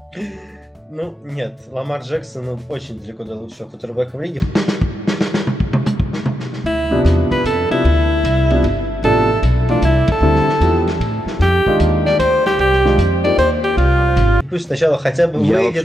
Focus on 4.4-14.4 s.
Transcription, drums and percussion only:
4.42 kick
4.55 snare
4.68 snare, hi-hat pedal
4.81 kick
5.07 snare
5.21 snare
5.34 snare
5.47 mid tom
5.60 kick
5.73 mid tom
5.86 hi-hat pedal, mid tom
6.00 kick
6.13 snare
6.26 mid tom
6.40 snare
6.53 snare
6.66 ride
7.06 snare, hi-hat pedal, ride
7.31 kick, ride
7.45 hi-hat pedal, ride
7.71 ride
7.85 ride
8.25 hi-hat pedal, ride
8.50 ride
8.64 ride
9.04 ride
9.43 hi-hat pedal, ride
9.69 ride
9.82 hi-hat pedal, ride
10.08 kick, ride
10.35 snare
10.49 snare
10.61 hi-hat pedal, ride
10.87 snare, ride
11.01 ride
11.27 snare
11.41 snare, ride
11.66 kick
11.80 hi-hat pedal, ride
12.06 snare
12.20 hi-hat pedal, ride
12.46 snare, ride
12.59 ride
12.73 snare
12.86 snare
12.99 hi-hat pedal, ride
13.25 ride
13.38 hi-hat pedal, ride
13.64 ride
13.78 ride
14.17 hi-hat pedal, ride

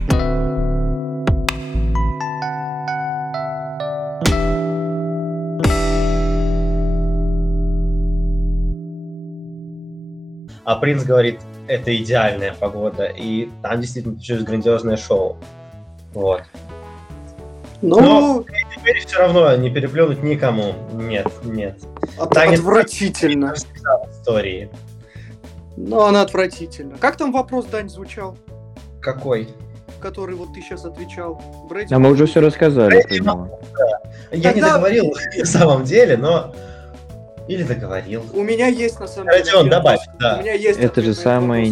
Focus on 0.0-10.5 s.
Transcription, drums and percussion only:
0.10 kick, closed hi-hat
1.27 kick
1.49 finger snap
4.26 kick, snare
5.64 kick, crash

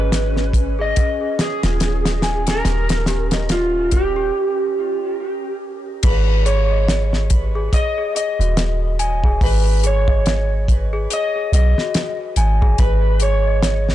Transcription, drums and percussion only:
0.12 snare, closed hi-hat
0.36 snare
0.53 kick, closed hi-hat
0.96 kick, closed hi-hat
1.39 snare, closed hi-hat
1.63 snare, closed hi-hat
1.80 snare, closed hi-hat
2.05 snare, closed hi-hat
2.22 snare, closed hi-hat
2.47 snare, closed hi-hat
2.65 snare, closed hi-hat
2.89 snare, closed hi-hat
3.06 snare, closed hi-hat
3.31 snare, closed hi-hat
3.49 snare, closed hi-hat
3.91 kick, closed hi-hat
6.03 kick, closed hi-hat, crash
6.46 closed hi-hat
6.88 snare, closed hi-hat
7.13 snare
7.30 kick, closed hi-hat
7.73 kick, closed hi-hat
8.16 closed hi-hat
8.41 closed hi-hat
8.57 snare, closed hi-hat
8.99 closed hi-hat
9.24 kick
9.41 kick, open hi-hat
9.83 closed hi-hat
10.08 kick
10.26 snare, closed hi-hat
10.68 kick, closed hi-hat
11.10 closed hi-hat
11.53 closed hi-hat
11.78 snare
11.94 snare, closed hi-hat
12.36 closed hi-hat
12.62 kick
12.78 kick, closed hi-hat
13.20 closed hi-hat
13.63 snare, closed hi-hat
13.89 snare

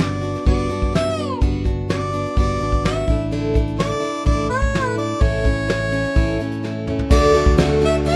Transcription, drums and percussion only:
0.00 snare
0.23 closed hi-hat
0.35 snare, closed hi-hat
0.46 kick, closed hi-hat
0.71 closed hi-hat
0.82 kick
0.94 snare, closed hi-hat
1.18 closed hi-hat
1.42 kick, closed hi-hat
1.65 kick, closed hi-hat
1.89 snare, closed hi-hat
2.13 closed hi-hat
2.26 closed hi-hat
2.37 kick, closed hi-hat
2.61 closed hi-hat
2.72 kick, closed hi-hat
2.84 snare, closed hi-hat
3.08 kick, closed hi-hat
3.32 closed hi-hat
3.55 kick, closed hi-hat
3.67 closed hi-hat
3.79 snare, closed hi-hat
4.03 closed hi-hat
4.15 closed hi-hat
4.27 kick, closed hi-hat
4.51 closed hi-hat
4.62 kick
4.74 snare, closed hi-hat
4.98 closed hi-hat
5.21 kick, closed hi-hat
5.45 kick, closed hi-hat
5.69 snare, closed hi-hat
5.93 closed hi-hat
6.05 closed hi-hat
6.16 kick, closed hi-hat
6.40 closed hi-hat
6.52 closed hi-hat
6.64 snare
6.87 mid tom
6.99 floor tom
7.11 kick, crash
7.34 ride
7.46 kick
7.58 snare, ride
7.81 ride
8.05 ride

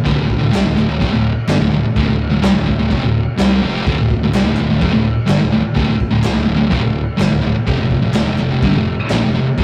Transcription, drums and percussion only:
0.06 kick, crash
0.30 kick
0.54 snare, clap, crash
0.78 clap
1.01 kick, crash
1.48 snare, clap, crash
1.96 kick, crash
2.43 snare, clap, crash
2.68 kick
2.91 kick, crash
3.39 snare, clap, crash
3.87 kick, crash
4.10 kick
4.34 snare, clap, crash
4.57 clap
4.81 kick, crash
5.28 snare, clap, crash
5.76 kick, crash
6.00 kick
6.24 snare, clap, crash
6.71 kick, crash
7.20 snare, clap, crash
7.67 kick, crash
7.91 kick
8.14 snare, clap, crash
8.38 clap
8.62 kick, crash
9.09 snare, clap, crash
9.58 kick, crash

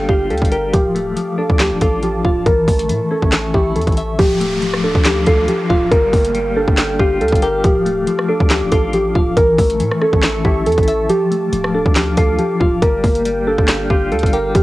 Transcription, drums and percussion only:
0.09 kick
0.30 closed hi-hat
0.38 closed hi-hat
0.42 kick, closed hi-hat
0.52 closed hi-hat
0.74 kick, closed hi-hat
0.96 closed hi-hat
1.17 closed hi-hat
1.50 kick
1.59 snare, clap, closed hi-hat
1.81 kick, closed hi-hat
2.03 closed hi-hat
2.25 kick
2.46 kick, closed hi-hat
2.68 kick, closed hi-hat, open hi-hat
2.79 closed hi-hat
2.89 closed hi-hat
3.22 kick
3.32 snare, clap, closed hi-hat
3.54 kick
3.76 closed hi-hat
3.81 closed hi-hat
3.87 kick, closed hi-hat
3.92 closed hi-hat
3.97 closed hi-hat
4.19 kick, closed hi-hat
4.41 closed hi-hat
4.62 closed hi-hat
4.74 cross-stick
4.95 kick
5.05 snare, clap, closed hi-hat
5.26 kick, closed hi-hat
5.48 closed hi-hat
5.70 kick
5.92 kick, closed hi-hat
6.13 kick, closed hi-hat, open hi-hat
6.25 closed hi-hat
6.35 closed hi-hat
6.68 kick
6.77 snare, clap, closed hi-hat
6.99 kick
7.21 closed hi-hat
7.28 closed hi-hat
7.32 kick, closed hi-hat
7.42 closed hi-hat
7.64 kick, closed hi-hat
7.86 closed hi-hat
8.07 closed hi-hat
8.19 cross-stick
8.40 kick
8.50 snare, clap, closed hi-hat
8.72 kick, closed hi-hat
8.93 closed hi-hat
9.15 kick
9.37 kick, closed hi-hat
9.58 kick, closed hi-hat, open hi-hat
9.70 closed hi-hat
9.80 closed hi-hat
9.91 cross-stick
10.02 cross-stick
10.13 kick
10.23 snare, clap, closed hi-hat
10.45 kick
10.66 closed hi-hat
10.72 closed hi-hat
10.78 kick, closed hi-hat
10.83 closed hi-hat
10.88 closed hi-hat
11.09 closed hi-hat
11.32 closed hi-hat
11.53 closed hi-hat
11.64 cross-stick
11.86 kick
11.95 snare, clap, closed hi-hat
12.17 kick, closed hi-hat
12.39 closed hi-hat
12.61 kick
12.82 kick, closed hi-hat
13.04 kick, closed hi-hat, open hi-hat
13.15 closed hi-hat
13.25 closed hi-hat
13.58 kick
13.68 snare, clap, closed hi-hat
13.90 kick
14.12 closed hi-hat
14.19 closed hi-hat
14.23 kick, closed hi-hat
14.33 closed hi-hat
14.55 kick, closed hi-hat

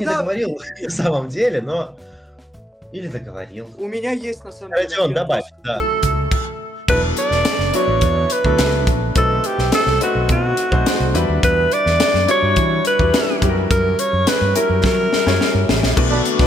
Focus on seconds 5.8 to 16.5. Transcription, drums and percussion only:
6.03 kick, closed hi-hat
6.31 kick, crash
6.88 kick, crash
7.17 closed hi-hat
7.31 snare
7.45 snare, closed hi-hat
7.60 snare
7.74 closed hi-hat
8.01 kick, closed hi-hat
8.30 closed hi-hat
8.45 kick
8.59 snare, closed hi-hat
8.87 kick, closed hi-hat
9.15 kick, closed hi-hat
9.44 closed hi-hat
9.59 snare
9.72 snare, closed hi-hat
9.87 snare
10.01 closed hi-hat
10.29 kick, closed hi-hat
10.57 closed hi-hat
10.72 kick
10.86 snare, closed hi-hat
11.15 closed hi-hat
11.43 kick, closed hi-hat
11.72 closed hi-hat
11.86 snare
12.00 snare, closed hi-hat
12.15 snare
12.29 closed hi-hat
12.56 kick, closed hi-hat
12.85 closed hi-hat
12.99 kick
13.14 snare, closed hi-hat
13.42 kick, closed hi-hat
13.71 kick, closed hi-hat
13.99 closed hi-hat
14.27 snare, closed hi-hat
14.56 closed hi-hat
14.84 kick, snare
15.13 snare
15.27 snare
15.41 snare
15.69 snare
15.83 snare
15.97 kick, crash
16.25 closed hi-hat
16.39 kick, snare

